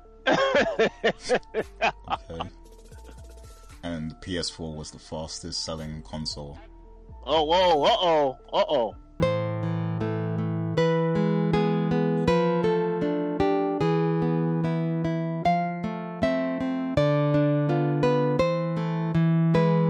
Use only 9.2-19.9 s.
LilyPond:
\new Staff \with { instrumentName = "Nylon-string guitar" } { \time 2/4 \key a \minor \tempo 4 = 79 << { c''2 | b'4 gis'8 r8 | b'8 a'4 g'8 | gis'4 r4 |
f''4 e''4 | d''4. b'8 | c''4. b'8 | } \\ { a,8 e8 <e a>8 a8 | e8 gis8 <gis b>8 b8 | f8 a8 <a d'>8 d'8 | e8 b8 <b e'>8 e'8 |
f8 a8 <a c'>8 c'8 | d8 d'8 <b f'>8 b8 | e8 <a e'>8 e8 <gis e'>8 | } >> }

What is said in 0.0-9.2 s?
Okay. and the PS4 was the fastest selling console. oh, whoa, uh oh, uh oh,